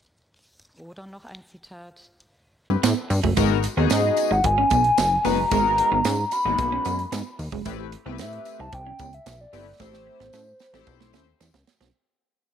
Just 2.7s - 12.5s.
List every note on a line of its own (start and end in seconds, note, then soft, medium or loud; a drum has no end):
2.70 2.84 E5 loud
2.83 2.93 A2 loud
2.83 2.94 B3 medium
2.83 snare loud
2.83 closed hi-hat loud
2.83 tambourine loud
3.10 3.20 G2 loud
3.10 muted clean electric guitar stroke soft
3.10 open hi-hat medium
3.10 tambourine medium
3.23 3.34 F#1 loud
3.23 3.34 A3 medium
3.23 kick medium
3.37 3.67 G#1 loud
3.37 3.57 G#3 medium
3.37 3.48 G#3 medium
3.37 3.57 B3 medium
3.37 3.57 D#4 medium
3.37 3.57 F#4 medium
3.37 3.57 A#4 loud
3.37 kick loud
3.37 closed hi-hat loud
3.37 tambourine medium
3.63 muted clean electric guitar stroke medium
3.63 closed hi-hat medium
3.63 tambourine soft
3.77 3.87 D#2 loud
3.77 4.30 G#3 medium
3.77 4.31 B3 medium
3.77 3.88 B3 medium
3.77 4.31 D#4 medium
3.77 4.31 F#4 medium
3.77 4.31 G#4 medium
3.90 4.11 G#2 loud
3.90 4.01 C#4 medium
3.90 4.34 D#5 medium
3.90 snare loud
3.90 closed hi-hat medium
3.90 tambourine medium
4.17 muted clean electric guitar stroke soft
4.17 closed hi-hat medium
4.17 tambourine medium
4.31 4.41 G#1 medium
4.31 4.41 D#4 medium
4.31 4.47 F#5 loud
4.44 4.64 G#1 loud
4.44 5.27 G#5 loud
4.44 muted clean electric guitar stroke soft
4.44 kick loud
4.44 closed hi-hat medium
4.58 4.68 C#4 medium
4.70 4.91 B1 medium
4.70 4.82 B3 medium
4.70 kick medium
4.70 closed hi-hat medium
4.70 tambourine medium
4.84 closed hi-hat medium
4.98 5.18 F#1 loud
4.98 snare loud
4.98 closed hi-hat medium
4.98 tambourine loud
5.24 5.45 F#1 medium
5.24 5.38 G#3 medium
5.24 5.38 B3 medium
5.24 5.35 B3 medium
5.24 5.38 D#4 medium
5.24 5.38 F#4 medium
5.24 5.38 B4 medium
5.24 6.34 A#5 loud
5.24 open hi-hat medium
5.24 tambourine medium
5.51 5.81 G#1 loud
5.51 5.91 G#3 medium
5.51 5.62 G#3 medium
5.51 5.91 B3 medium
5.51 5.91 D#4 medium
5.51 5.92 F#4 medium
5.51 5.92 A#4 medium
5.51 kick loud
5.51 closed hi-hat loud
5.51 tambourine medium
5.78 muted clean electric guitar stroke medium
5.78 closed hi-hat medium
5.92 6.02 G#1 loud
5.92 6.02 B3 medium
6.04 6.25 G#2 loud
6.04 6.16 C#4 loud
6.04 snare loud
6.04 closed hi-hat medium
6.04 tambourine loud
6.31 6.38 F#4 medium
6.31 6.39 A#4 medium
6.31 7.39 B5 loud
6.31 muted clean electric guitar stroke soft
6.31 closed hi-hat medium
6.31 tambourine medium
6.45 6.55 G#1 medium
6.45 6.98 G#3 medium
6.45 6.99 A#3 medium
6.45 6.99 B3 medium
6.45 6.99 D#4 medium
6.45 6.56 D#4 medium
6.45 6.99 F#4 medium
6.58 6.78 B1 loud
6.58 muted clean electric guitar stroke soft
6.58 kick loud
6.58 closed hi-hat loud
6.58 tambourine soft
6.72 6.83 C#4 medium
6.85 7.05 F#2 medium
6.85 6.96 B3 medium
6.85 closed hi-hat medium
6.85 tambourine medium
6.99 closed hi-hat medium
7.12 7.22 G#2 loud
7.12 7.23 B3 medium
7.12 snare loud
7.12 closed hi-hat loud
7.12 tambourine loud
7.39 7.49 D#2 medium
7.39 muted clean electric guitar stroke soft
7.39 open hi-hat medium
7.39 tambourine medium
7.52 7.62 F#1 loud
7.52 7.63 G#3 medium
7.52 kick medium
7.65 7.96 A1 loud
7.65 7.86 A3 medium
7.65 7.76 A3 medium
7.65 7.86 C4 medium
7.65 7.86 E4 medium
7.65 7.86 G4 medium
7.65 7.86 B4 loud
7.65 kick loud
7.65 closed hi-hat loud
7.65 tambourine medium
7.92 muted clean electric guitar stroke medium
7.92 closed hi-hat medium
8.05 8.21 C2 medium
8.05 8.59 A3 medium
8.05 8.17 B3 medium
8.05 8.59 C4 medium
8.05 8.59 E4 medium
8.05 8.59 G4 medium
8.05 8.59 B4 medium
8.18 8.39 A2 loud
8.18 8.30 C4 medium
8.18 8.62 E5 loud
8.18 snare loud
8.18 closed hi-hat medium
8.18 tambourine medium
8.33 closed hi-hat soft
8.45 muted clean electric guitar stroke soft
8.45 closed hi-hat medium
8.45 tambourine medium
8.59 8.69 C2 medium
8.59 8.70 D#4 medium
8.59 8.76 A5 loud
8.72 8.93 C2 loud
8.72 9.16 G5 loud
8.72 muted clean electric guitar stroke soft
8.72 kick loud
8.72 closed hi-hat medium
8.87 8.97 C#4 medium
8.99 9.20 C#2 medium
8.99 9.10 B3 medium
8.99 kick medium
8.99 closed hi-hat medium
8.99 tambourine medium
9.13 9.42 E5 loud
9.13 closed hi-hat medium
9.26 9.46 B1 loud
9.26 snare loud
9.26 closed hi-hat medium
9.26 tambourine loud
9.41 9.81 D5 loud
9.53 9.73 G1 medium
9.53 9.66 A3 medium
9.53 9.64 B3 medium
9.53 9.66 C4 medium
9.53 9.66 E4 medium
9.53 9.67 G4 medium
9.53 9.67 B4 medium
9.53 open hi-hat medium
9.53 tambourine medium
9.79 10.10 A1 loud
9.79 10.20 A3 medium
9.79 9.91 A3 medium
9.79 10.20 C4 medium
9.79 10.20 E4 medium
9.79 10.20 G4 medium
9.79 10.20 C5 medium
9.79 11.37 C5 loud
9.79 kick loud
9.79 snare medium
9.79 tambourine medium
9.93 snare medium
10.07 muted clean electric guitar stroke soft
10.20 10.30 A1 loud
10.20 10.31 B3 medium
10.20 snare medium
10.33 10.53 A2 loud
10.33 10.44 C#4 medium
10.33 snare medium
10.33 tambourine medium
10.59 10.67 G4 loud
10.59 10.67 B4 loud
10.59 muted clean electric guitar stroke soft
10.59 snare medium
10.59 tambourine medium
10.73 10.83 A1 medium
10.73 11.27 A3 medium
10.73 11.27 C4 medium
10.73 10.84 C4 medium
10.73 11.27 E4 medium
10.73 11.27 G4 medium
10.73 10.80 A4 medium
10.73 snare medium
10.80 11.30 C5 loud
10.87 11.15 B1 loud
10.87 muted clean electric guitar stroke soft
10.87 kick loud
10.87 tambourine soft
11.00 11.11 A3 medium
11.00 snare medium
11.13 11.34 D#2 medium
11.13 11.24 C#4 medium
11.13 snare loud
11.13 tambourine medium
11.40 11.50 E2 medium
11.40 11.51 C4 medium
11.40 snare loud
11.40 tambourine loud
11.54 11.64 C#2 medium
11.54 snare loud
11.67 muted clean electric guitar stroke soft
11.67 snare loud
11.67 tambourine medium
11.80 11.91 B1 medium
11.80 11.91 C4 medium
11.80 snare loud